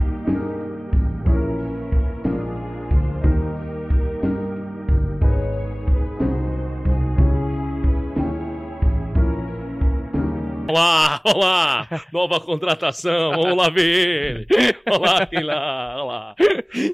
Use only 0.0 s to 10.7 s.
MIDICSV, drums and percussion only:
0, 0, Header, 1, 2, 480
1, 0, Start_track
1, 0, Tempo, 657895
1, 921, Time_signature, 6, 3, 24, 8
1, 7795, End_track
2, 0, Start_track
2, 0, Title_t, "Drums"
2, 195, Note_on_c, 9, 51, 71
2, 200, Note_on_c, 9, 54, 110
2, 201, Note_on_c, 9, 38, 118
2, 268, Note_off_c, 9, 51, 0
2, 273, Note_off_c, 9, 54, 0
2, 274, Note_off_c, 9, 38, 0
2, 442, Note_on_c, 9, 51, 41
2, 515, Note_off_c, 9, 51, 0
2, 676, Note_on_c, 9, 51, 34
2, 676, Note_on_c, 9, 54, 60
2, 678, Note_on_c, 9, 36, 99
2, 749, Note_off_c, 9, 51, 0
2, 749, Note_off_c, 9, 54, 0
2, 750, Note_off_c, 9, 36, 0
2, 918, Note_on_c, 9, 51, 55
2, 918, Note_on_c, 9, 54, 58
2, 920, Note_on_c, 9, 36, 108
2, 991, Note_off_c, 9, 51, 0
2, 991, Note_off_c, 9, 54, 0
2, 993, Note_off_c, 9, 36, 0
2, 1160, Note_on_c, 9, 51, 48
2, 1166, Note_on_c, 9, 54, 57
2, 1233, Note_off_c, 9, 51, 0
2, 1238, Note_off_c, 9, 54, 0
2, 1398, Note_on_c, 9, 51, 35
2, 1403, Note_on_c, 9, 36, 94
2, 1471, Note_off_c, 9, 51, 0
2, 1476, Note_off_c, 9, 36, 0
2, 1634, Note_on_c, 9, 54, 107
2, 1636, Note_on_c, 9, 51, 74
2, 1641, Note_on_c, 9, 38, 116
2, 1707, Note_off_c, 9, 54, 0
2, 1709, Note_off_c, 9, 51, 0
2, 1714, Note_off_c, 9, 38, 0
2, 1878, Note_on_c, 9, 51, 45
2, 1951, Note_off_c, 9, 51, 0
2, 2119, Note_on_c, 9, 51, 34
2, 2122, Note_on_c, 9, 36, 99
2, 2124, Note_on_c, 9, 54, 57
2, 2192, Note_off_c, 9, 51, 0
2, 2195, Note_off_c, 9, 36, 0
2, 2197, Note_off_c, 9, 54, 0
2, 2360, Note_on_c, 9, 54, 58
2, 2362, Note_on_c, 9, 51, 62
2, 2364, Note_on_c, 9, 36, 104
2, 2433, Note_off_c, 9, 54, 0
2, 2435, Note_off_c, 9, 51, 0
2, 2436, Note_off_c, 9, 36, 0
2, 2602, Note_on_c, 9, 51, 47
2, 2608, Note_on_c, 9, 54, 53
2, 2675, Note_off_c, 9, 51, 0
2, 2680, Note_off_c, 9, 54, 0
2, 2845, Note_on_c, 9, 51, 42
2, 2848, Note_on_c, 9, 36, 94
2, 2918, Note_off_c, 9, 51, 0
2, 2921, Note_off_c, 9, 36, 0
2, 3081, Note_on_c, 9, 51, 67
2, 3085, Note_on_c, 9, 54, 104
2, 3087, Note_on_c, 9, 38, 117
2, 3154, Note_off_c, 9, 51, 0
2, 3158, Note_off_c, 9, 54, 0
2, 3160, Note_off_c, 9, 38, 0
2, 3328, Note_on_c, 9, 51, 46
2, 3401, Note_off_c, 9, 51, 0
2, 3563, Note_on_c, 9, 51, 34
2, 3565, Note_on_c, 9, 36, 100
2, 3565, Note_on_c, 9, 54, 60
2, 3636, Note_off_c, 9, 51, 0
2, 3638, Note_off_c, 9, 36, 0
2, 3638, Note_off_c, 9, 54, 0
2, 3802, Note_on_c, 9, 51, 56
2, 3802, Note_on_c, 9, 54, 57
2, 3806, Note_on_c, 9, 36, 106
2, 3875, Note_off_c, 9, 51, 0
2, 3875, Note_off_c, 9, 54, 0
2, 3879, Note_off_c, 9, 36, 0
2, 4039, Note_on_c, 9, 51, 51
2, 4044, Note_on_c, 9, 54, 55
2, 4112, Note_off_c, 9, 51, 0
2, 4116, Note_off_c, 9, 54, 0
2, 4284, Note_on_c, 9, 51, 36
2, 4287, Note_on_c, 9, 36, 97
2, 4357, Note_off_c, 9, 51, 0
2, 4360, Note_off_c, 9, 36, 0
2, 4519, Note_on_c, 9, 54, 102
2, 4520, Note_on_c, 9, 51, 70
2, 4525, Note_on_c, 9, 38, 116
2, 4592, Note_off_c, 9, 54, 0
2, 4593, Note_off_c, 9, 51, 0
2, 4598, Note_off_c, 9, 38, 0
2, 4765, Note_on_c, 9, 51, 45
2, 4838, Note_off_c, 9, 51, 0
2, 4995, Note_on_c, 9, 51, 37
2, 4997, Note_on_c, 9, 54, 60
2, 5001, Note_on_c, 9, 36, 95
2, 5068, Note_off_c, 9, 51, 0
2, 5070, Note_off_c, 9, 54, 0
2, 5074, Note_off_c, 9, 36, 0
2, 5237, Note_on_c, 9, 51, 60
2, 5238, Note_on_c, 9, 54, 62
2, 5241, Note_on_c, 9, 36, 120
2, 5310, Note_off_c, 9, 51, 0
2, 5311, Note_off_c, 9, 54, 0
2, 5314, Note_off_c, 9, 36, 0
2, 5474, Note_on_c, 9, 51, 48
2, 5481, Note_on_c, 9, 54, 50
2, 5547, Note_off_c, 9, 51, 0
2, 5554, Note_off_c, 9, 54, 0
2, 5715, Note_on_c, 9, 51, 36
2, 5720, Note_on_c, 9, 36, 94
2, 5788, Note_off_c, 9, 51, 0
2, 5793, Note_off_c, 9, 36, 0
2, 5951, Note_on_c, 9, 51, 75
2, 5956, Note_on_c, 9, 38, 120
2, 5959, Note_on_c, 9, 54, 110
2, 6024, Note_off_c, 9, 51, 0
2, 6029, Note_off_c, 9, 38, 0
2, 6032, Note_off_c, 9, 54, 0
2, 6200, Note_on_c, 9, 51, 42
2, 6273, Note_off_c, 9, 51, 0
2, 6429, Note_on_c, 9, 54, 57
2, 6434, Note_on_c, 9, 51, 35
2, 6437, Note_on_c, 9, 36, 99
2, 6502, Note_off_c, 9, 54, 0
2, 6507, Note_off_c, 9, 51, 0
2, 6510, Note_off_c, 9, 36, 0
2, 6669, Note_on_c, 9, 54, 59
2, 6676, Note_on_c, 9, 51, 63
2, 6678, Note_on_c, 9, 36, 104
2, 6742, Note_off_c, 9, 54, 0
2, 6749, Note_off_c, 9, 51, 0
2, 6751, Note_off_c, 9, 36, 0
2, 6914, Note_on_c, 9, 54, 54
2, 6918, Note_on_c, 9, 51, 46
2, 6987, Note_off_c, 9, 54, 0
2, 6991, Note_off_c, 9, 51, 0
2, 7157, Note_on_c, 9, 51, 40
2, 7160, Note_on_c, 9, 36, 93
2, 7230, Note_off_c, 9, 51, 0
2, 7233, Note_off_c, 9, 36, 0
2, 7393, Note_on_c, 9, 51, 72
2, 7396, Note_on_c, 9, 54, 108
2, 7399, Note_on_c, 9, 38, 124
2, 7466, Note_off_c, 9, 51, 0
2, 7469, Note_off_c, 9, 54, 0
2, 7471, Note_off_c, 9, 38, 0
2, 7638, Note_on_c, 9, 51, 42
2, 7711, Note_off_c, 9, 51, 0
2, 7795, End_track
0, 0, End_of_file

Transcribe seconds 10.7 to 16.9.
Olá, olá. Nova contratação. Vamos lá ver ele. Olá, quem lá, olá.